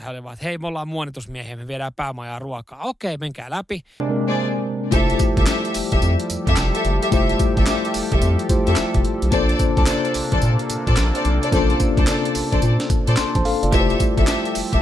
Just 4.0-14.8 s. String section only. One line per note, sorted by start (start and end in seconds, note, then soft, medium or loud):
4.28 4.42 A#3 medium
4.28 4.42 G#4 medium
4.28 4.42 C5 medium
4.28 4.42 D5 medium
4.92 5.13 G4 loud
4.92 5.13 A4 loud
4.92 5.13 E5 loud
5.37 5.46 G4 medium
5.37 5.46 A4 medium
5.37 5.46 E5 medium
5.47 5.67 G4 medium
5.47 5.68 A4 medium
5.47 5.68 E5 medium
5.92 6.07 G4 medium
5.92 6.07 A4 medium
5.92 6.07 E5 medium
6.47 6.62 G4 medium
6.47 6.62 A4 medium
6.47 6.62 E5 medium
6.75 6.89 G4 medium
6.75 6.90 A4 medium
6.75 6.90 E5 medium
7.02 7.11 G4 medium
7.02 7.11 A4 medium
7.02 7.11 E5 medium
7.12 7.32 G4 loud
7.12 7.33 A4 medium
7.12 7.33 E5 loud
7.57 7.66 G4 medium
7.57 7.66 A4 medium
7.57 7.66 E5 medium
7.67 7.88 G4 medium
7.67 7.88 A4 medium
7.67 7.88 E5 medium
8.12 8.27 G4 medium
8.12 8.27 A4 medium
8.12 8.27 E5 medium
8.67 8.82 G4 medium
8.67 8.82 A4 medium
8.67 8.82 E5 medium
9.32 9.53 A4 loud
9.32 9.53 C5 medium
9.32 9.53 D5 loud
9.77 9.86 A4 medium
9.77 9.86 C5 medium
9.77 9.86 D5 medium
9.87 10.08 A4 medium
9.87 10.08 C5 medium
9.87 10.08 D5 medium
10.32 10.47 A4 medium
10.32 10.47 C5 medium
10.32 10.48 D5 medium
10.87 11.02 A4 medium
10.87 11.02 C5 medium
10.87 11.03 D5 medium
11.15 11.30 A4 medium
11.15 11.30 C5 medium
11.15 11.30 D5 medium
11.42 11.51 A4 medium
11.42 11.51 C5 medium
11.42 11.51 D5 medium
11.52 11.73 A4 loud
11.52 11.73 C5 loud
11.52 11.73 D5 loud
11.97 12.06 A4 medium
11.97 12.07 C5 medium
11.97 12.07 D5 medium
12.07 12.28 A4 medium
12.07 12.28 C5 medium
12.07 12.28 D5 medium
12.52 12.67 A4 medium
12.52 12.67 C5 medium
12.52 12.67 D5 medium
13.07 13.22 A4 medium
13.07 13.22 C5 medium
13.07 13.23 D5 medium
13.72 13.93 G4 loud
13.72 13.93 A4 medium
13.72 13.93 E5 loud
14.18 14.26 G4 medium
14.18 14.26 A4 medium
14.18 14.27 E5 medium
14.27 14.48 G4 medium
14.27 14.48 A4 medium
14.27 14.48 E5 medium
14.72 14.82 G4 medium
14.72 14.82 A4 medium
14.72 14.82 E5 medium